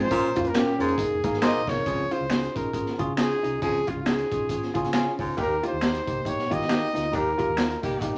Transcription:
0.01 A1 C5
0.10 A#2 A#3 C#4 F4 A#4, kick, closed hi-hat
0.35 F2 A#3 C#4 F4 A#4, kick, closed hi-hat
0.45 A#4, closed hi-hat
0.53 A#2 A#3 C#4 F4 G4 A#4, finger snap, snare, closed hi-hat
0.79 F2 G#2 A#3 C#4 F4 G#4 A#4, closed hi-hat
0.88 closed hi-hat
0.98 G#1 A#3 D#4 G#4 A#4, kick, closed hi-hat
1.11 F1
1.24 G1 A#3 D#4 G#4 A#4, kick, closed hi-hat
1.33 G#1, snare
1.42 A#3 D#4 G#4 C5 D#5, finger snap, snare, closed hi-hat
1.55 A#1
1.67 C2 F2 A#3 D#4 G#4 A#4 C#5, kick, snare, closed hi-hat
1.85 C#2 F2 C#4 F4 G#4, kick, closed hi-hat
2.11 C#4 F4 G#4 C5, closed hi-hat
2.20 C#2
2.30 C#4 D#4 F4 G#4, finger snap, snare, closed hi-hat
2.43 closed hi-hat
2.55 A#1 C#4 F4 G#4 A#4, kick, closed hi-hat
2.73 G#1 C#4 F4 G#4, kick, closed hi-hat
2.86 snare
2.98 C#3 C#4 F4 G#4, kick, closed hi-hat
3.17 C#4 D#4 F4 G#4, finger snap, snare, closed hi-hat
3.43 C2 C#4 D#4 F4 G#4, closed hi-hat
3.62 C#2 F2 C#4 F4 G#4, kick, closed hi-hat
3.87 C#4 F4 G#4, kick, closed hi-hat
3.96 C#2
4.06 C#4 D#4 F4 G#4, finger snap, snare, closed hi-hat
4.19 closed hi-hat
4.32 A#1 C#4 F4 G#4, kick, closed hi-hat
4.49 G#1 C#4 F4 G#4, kick, closed hi-hat
4.63 snare
4.74 C#3 C#4 F4 G#4, kick, closed hi-hat
4.85 snare, closed hi-hat
4.93 C#4 F4 G#4, finger snap, snare, closed hi-hat
5.19 C#2 G#2 C#4 F4 G#4, kick, open hi-hat
5.37 D#2 A#3 D#4 G4, kick, closed hi-hat
5.41 A#4
5.63 A#3 D#4 F4 G4, closed hi-hat
5.67 C5
5.72 D#2
5.81 A#3 D#4 G4, finger snap, snare, closed hi-hat
5.94 closed hi-hat
6.06 C2 A#3 D#4 G4, kick, closed hi-hat
6.25 A#1 A#3 D#4 G4 C#5, kick, closed hi-hat
6.39 snare
6.50 D#3 A#3 D#4 F4 G4 D#5, kick, closed hi-hat
6.61 snare
6.68 A#3 D#4 G4, finger snap, snare, closed hi-hat
6.93 D2 A#3 D#4 F4, snare, closed hi-hat
7.12 D#2 A#3 D#4 G4 A#4, kick, closed hi-hat
7.37 A#3 D#4 F4 G4, kick, closed hi-hat
7.48 D#2
7.56 D#3 A#3 D#4 F4 G4, finger snap, snare, closed hi-hat
7.70 closed hi-hat
7.82 C2 D#3 A#3 D#4 G4, kick, closed hi-hat
8.01 A#1 A#3 D#4 G4, kick, closed hi-hat

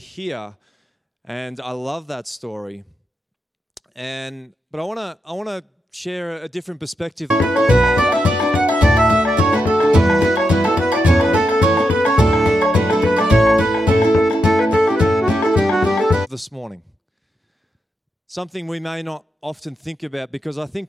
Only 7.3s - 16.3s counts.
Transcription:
Already playing: A4 C#5
7.30 C#4 E4 C#5
7.40 B4, bodhran
7.55 E4 A4 C#5, bodhran
7.59 C#4
7.67 B1 B3 D4 F#4 B4, bodhran
7.72 B4
7.84 bodhran
7.97 B3 D4 F#4 D5, bodhran
8.01 B4
8.08 E5 F#5, bodhran
8.12 D4 F#4 B4 E5
8.25 B3 D4 F#4 B4 D5, bodhran
8.39 D4 F#4 B4, bodhran
8.53 F#5, bodhran
8.67 F#4 B4 E5, bodhran
8.71 D4
8.81 D2 A2 D3 A3 D4 F#4 D5, bodhran
8.90 bodhran
8.97 E5, bodhran
9.09 D3 A3 D4 F#4 E5, bodhran
9.24 D5, bodhran
9.37 D2 A2 D3 A3 D4 F#4 C#5, bodhran
9.52 D3 A3 D4 F#4 B4, bodhran
9.65 A4, bodhran
9.80 D3 A3 D4 F#4, bodhran
9.93 E2 E3 G3 B3 E4 F#4 B4, bodhran
10.10 bodhran
10.21 G3 B3 E4 F#4 B4, bodhran
10.35 C#5, bodhran
10.49 E3 G3 B3 E4 F#4 B4, bodhran
10.64 B3 E4 F#4 A4, bodhran
10.77 B4, bodhran
10.92 E4 F#4 D5, bodhran
10.96 B3
11.05 E2 E3 A3 B3 C#4 A4 C#5, bodhran
11.13 bodhran
11.20 B4, bodhran
11.33 A3 B3 C#4 A4, bodhran
11.49 A4, bodhran
11.61 E3 A3 B3 C#4 A4 C#5, bodhran
11.76 B3 C#4 A4 C#5, bodhran
11.88 B4, bodhran
12.05 B3 C#4 A4 C#5, bodhran
12.18 D2 A2 F#3 A3 D4 A4, bodhran
12.27 bodhran
12.33 bodhran
12.46 F#3 A3 D4 A4, bodhran
12.61 C#5, bodhran
12.72 D2 A2 F#3 D4 B4 C#5, bodhran
12.76 A3 A4
12.90 F#3 A3 D4 A4, bodhran
13.02 B4, bodhran
13.16 A3 D4 A4 D5, bodhran
13.21 F#3
13.30 A1 A2 A3 C#4 E4 A4 C#5, bodhran
13.39 bodhran
13.47 bodhran
13.58 A3 C#4 E4 A4 B4, bodhran
13.74 bodhran
13.87 A2 A3 C#4 E4 A4, bodhran
14.02 C#4 E4 A4, bodhran
14.15 bodhran
14.30 C#4 E4 A4, bodhran
14.43 A2 A3 C#4 E4 A4, bodhran
14.59 B4, bodhran
14.71 A3 C#4 E4 A4, bodhran
14.87 C#4 E4 G4 A4, bodhran
14.95 A2 B4
15.00 A3 C#4 E4 A4, bodhran
15.08 bodhran
15.21 F#4
15.27 A3 C#4 E4 G4 A4, bodhran
15.42 C#4 E4 A4, bodhran
15.55 G3 B3 D4 G4, bodhran
15.69 F#4, bodhran
15.82 G3 B3 D4 G4, bodhran
15.87 G4
15.98 D4 G4 A4, bodhran
16.02 B3
16.10 G3 B3 D4 B4, bodhran
16.14 G4, bodhran

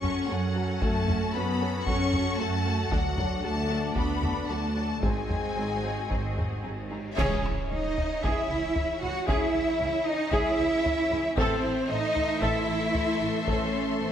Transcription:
Already playing: F#2 C#4 F#4 A4 F#5 C#6
0.02 F#3 C#4 F#4 A4, taiko low-mid
0.28 F#2 F#3 C#4 F#4 A4 F#5
0.55 F#3 C#4 F#4 A4
0.80 F#2 F#3 A3 C#4 F#4 A4 A5, taiko
1.08 F#3 C#4 F#4 A4, taiko low-mid
1.34 F#2 F#3 B3 C#4 F#4 A4 B5
1.60 F#3 C#4 F#4 A4
1.86 F#2 F#3 C#4 F#4 A4 C#6, taiko
2.12 F#3 C#4 F#4 A4, taiko low-mid
2.38 F#2 F#3 A3 C#4 F#4 A4 A5
2.65 F#3 C#4 F#4 A4
2.90 D2 F#3 D4 F#4 A4 F#5, taiko
3.17 F#3 D4 F#4 A4, taiko low-mid
3.43 D2 F#3 A3 D4 F#4 A4 A5
3.69 F#3 D4 F#4 A4
3.95 D2 F#3 B3 D4 F#4 A4 B5, taiko
4.23 F#3 D4 F#4 A4, taiko low-mid
4.49 D2 F#3 A3 D4 F#4 A4 A5
4.76 F#3 D4 F#4 A4
5.01 G#1 F#3 G#3 C4 D#4 F#4 G#4 D#5 G#5, taiko
5.28 F#3 C4 D#4 G#4, taiko low-mid
5.56 G#1 F#3 C4 D#4 G#4
5.82 F#3 C4 D#4 G#4
6.09 G#1 F#3 C4 D#4 G#4, taiko
6.36 F#3 C4 D#4 G#4, taiko low-mid
6.63 G#1 F#3 C4 D#4 G#4
6.90 F#3 C4 D#4 G#4
7.15 C#2 C#3 E3 C#4 G#4 C#5 E5, concert bass drum, taiko, crash, impact
7.43 C#2 E4, taiko rim
7.70 C#2 C#4 D#4 D#5
7.98 taiko low
8.22 C#2 C#3 C#4 E4 G#4 E5, taiko
8.49 C#2 E4
8.76 taiko low
9.01 C#2 E4 F#4 F#5
9.27 C#2 C#3 C#4 E4 G#4 E5, taiko
9.54 C#2 E4
9.80 C#2 C#4
10.07 D#4 D#5
10.32 C#2 C#3 C#4 E4 G#4 E5, taiko
10.59 C#2 E4
10.86 taiko low
11.11 C#2 E4
11.36 A1 E3 A3 C4 A4 C5 E5 C6, taiko
11.62 A1 E4
11.90 A1 C4 D#4 D#5
12.16 taiko low
12.41 A1 E3 C4 E4 A4 E5, taiko
12.68 A1 E4
12.95 taiko low
13.21 A1 E4
13.46 A1 E3 C4 C#4 A4 C#5, taiko
13.74 A1 E4
13.99 A1 C4 C5

